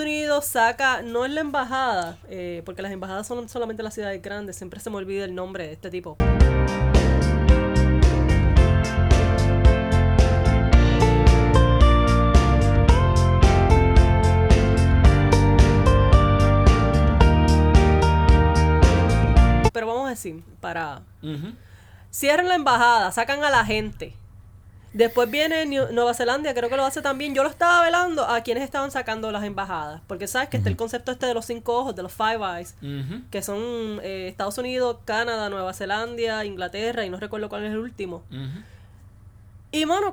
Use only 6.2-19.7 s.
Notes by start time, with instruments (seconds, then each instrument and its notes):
Already playing: fingered electric bass A#1, grand piano A#2 G3 A#3 D#4 A4 A#4, tonewheel organ A#3 D#4 G4 G5, clean electric guitar A#3 D#4 G4
6.27 floor tom
6.40 fingered electric bass C2, grand piano G2 G3 C4 D#4 A#4, clean electric guitar C3 G3 A#3 D#4 A#4, tonewheel organ G4 C5 A#5, kick, closed hi-hat
6.67 clean electric guitar C3 G3 A#3 D#4 A#4, closed hi-hat
6.81 fingered electric bass C2
6.94 fingered electric bass C2, clean electric guitar C3 G3 A#3 D#4 A#4, grand piano G3 C4 D#4 F4, kick, snare, closed hi-hat
7.21 fingered electric bass D2, clean electric guitar A#3 D#4 A#4, closed hi-hat
7.47 clean electric guitar G3 A#3 D#4 A#4, grand piano G3 C4 D#4 C5, kick, closed hi-hat
7.74 fingered electric bass C2, clean electric guitar A#3 D#4 A#4, closed hi-hat
8.02 fingered electric bass C2, grand piano G3 C4 D#4 F4, kick, snare, closed hi-hat
8.29 fingered electric bass G1, clean electric guitar A#3 D#4 A#4, closed hi-hat, floor tom
8.43 floor tom
8.56 fingered electric bass F1, grand piano C3 A3 C4 F4 C5, clean electric guitar F3 C4 F4 A4, tonewheel organ A4 F5 C6, kick, closed hi-hat
8.83 clean electric guitar F3 C4 F4 A4, closed hi-hat
8.97 fingered electric bass F1
9.10 fingered electric bass F1, clean electric guitar F3 C4 F4 A4, grand piano A3 C4 F4 D5, kick, snare, closed hi-hat
9.38 fingered electric bass G1, clean electric guitar C4 F4 A4, closed hi-hat
9.64 clean electric guitar F3 C4 F4 A4, grand piano A3 C4 F4 C5, kick, closed hi-hat
9.91 fingered electric bass F1, clean electric guitar C4 F4 A4, grand piano A5, closed hi-hat
10.18 fingered electric bass F1, grand piano A3 C4 F4 C5 G5, kick, snare, closed hi-hat
10.45 fingered electric bass A1, clean electric guitar C4 F4 A4, grand piano F5, closed hi-hat, floor tom
10.72 fingered electric bass A#1, clean electric guitar A#2 D3 F3 A#3 D4 A#4, grand piano A#2 F3 A#3 D4 F4 D5, tonewheel organ A#3 D5 F5 D6, kick, crash
11.00 fingered electric bass A#1, clean electric guitar A4, closed hi-hat
11.26 fingered electric bass A#1, clean electric guitar A#2 D3 F3 A#3 D4 A#4, grand piano A#3 D4 F4 D5, kick, snare, closed hi-hat
11.53 fingered electric bass A#1, clean electric guitar C5, closed hi-hat, floor tom
11.80 fingered electric bass A#1, clean electric guitar F3 A#3 D4 A#4 D5, grand piano A#3 D4 F4 D5, kick, closed hi-hat
12.07 fingered electric bass A#1, clean electric guitar F3 A#3 D4 A#4, closed hi-hat
12.34 fingered electric bass C2, clean electric guitar A#2 D3 F3 A#3 D4 A#4, grand piano A#3 D4 F4 D5, kick, snare, closed hi-hat
12.61 fingered electric bass G1, clean electric guitar F3 A#3 D4 A#4, closed hi-hat
12.75 floor tom
12.88 fingered electric bass F1, grand piano C3 A3 C4 F4 C5, clean electric guitar F3 C4 F4 A4 C5, tonewheel organ A4 C5 C6, kick, closed hi-hat
13.15 fingered electric bass F1, closed hi-hat
13.41 fingered electric bass F1, clean electric guitar F3 C4 F4 G4 A4, grand piano A3 C4 F4 D#5, kick, snare, closed hi-hat
13.69 fingered electric bass F1, clean electric guitar A4, closed hi-hat, floor tom
13.95 fingered electric bass F1, clean electric guitar F3 C4 F4 A4, grand piano A3 C4 F4 A4, kick, closed hi-hat
14.23 fingered electric bass F1, clean electric guitar C4 F4 A4, closed hi-hat
14.50 fingered electric bass G1, clean electric guitar F3 C4 F4 A4, grand piano A3 C4 F4 C5, kick, snare, closed hi-hat
14.76 fingered electric bass F1, clean electric guitar C4 F4 A4, closed hi-hat
14.91 floor tom
15.03 fingered electric bass G1, clean electric guitar G2 D3 G3 A#3 D4 A#4, grand piano G2 D3 A#3 D4 G4 D5, tonewheel organ A#4 D5 G5 D6, kick, closed hi-hat
15.31 fingered electric bass G1, clean electric guitar A#4, closed hi-hat
15.58 fingered electric bass G1, clean electric guitar G2 D3 G3 A#3 D4 A#4, grand piano A#3 D4 G4 D5, kick, snare, closed hi-hat
15.85 fingered electric bass G1, clean electric guitar C5, closed hi-hat, floor tom
16.11 fingered electric bass G1, clean electric guitar G3 A#3 D4 D5, grand piano A#3 D4 G4 D5, kick, closed hi-hat
16.15 clean electric guitar A#4
16.39 fingered electric bass G1, clean electric guitar G3 A#3 D4 A#4, closed hi-hat
16.66 fingered electric bass A1, clean electric guitar G2 D3 G3 A#3 D4 A#4, grand piano A#3 D4 G4 D5, kick, snare, closed hi-hat
16.93 fingered electric bass D2, clean electric guitar G3 A#3 D4 A#4, closed hi-hat
17.07 floor tom
17.19 fingered electric bass D#2, grand piano A#2 A#3 D#4 G4 D#5, clean electric guitar D#3 G3 A#3 D#4 A#4, tonewheel organ A#3 D#5 G5 D#6, kick, closed hi-hat
17.48 fingered electric bass D#2, closed hi-hat
17.74 fingered electric bass D#2, clean electric guitar D#3 G3 A#3 D#4 G4 A#4, grand piano A#3 D#4 G4 D5, kick, snare, closed hi-hat
17.82 grand piano D#5
18.02 fingered electric bass D#2, clean electric guitar A#4, closed hi-hat
18.27 fingered electric bass D#2, clean electric guitar G3 A#3 D#4 A#4, grand piano A#3 D#4 G4 A#4, kick, closed hi-hat
18.55 fingered electric bass D#2, clean electric guitar A#3 D#4 A#4, closed hi-hat
18.82 fingered electric bass F2, clean electric guitar D#3 G3 A#3 D#4 A#4, grand piano A#3 D#4 G4 C5, kick, snare, closed hi-hat
19.09 fingered electric bass A1, clean electric guitar A#3 D#4 A#4, closed hi-hat
19.23 floor tom
19.36 fingered electric bass A#1, clean electric guitar A#2 D3 F3 A#3 D4 A#4, grand piano A#3 D4 F4 D5, tonewheel organ D5 F5 D6, kick, closed hi-hat
19.63 fingered electric bass A#1, clean electric guitar A4, closed hi-hat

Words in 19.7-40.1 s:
pero vamos a decir, para... Ujú. Cierran la embajada, sacan a la gente. Después viene New- Nueva Zelanda, creo que lo hace también. Yo lo estaba velando a quienes estaban sacando las embajadas. Porque sabes que está el concepto este de los cinco ojos, de los Five Eyes, que son eh, Estados Unidos, Canadá, Nueva Zelanda, Inglaterra, y no recuerdo cuál es el último. Ujú. Y mano,